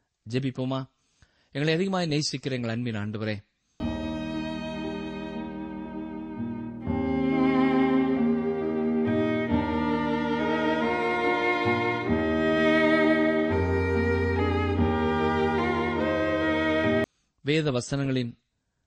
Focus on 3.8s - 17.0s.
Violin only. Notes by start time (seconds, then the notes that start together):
3.83 D#5
7.74 G5
9.08 G5
10.40 G#5
11.66 G#5
13.03 G5
14.37 G#5
15.59 G5
16.84 G5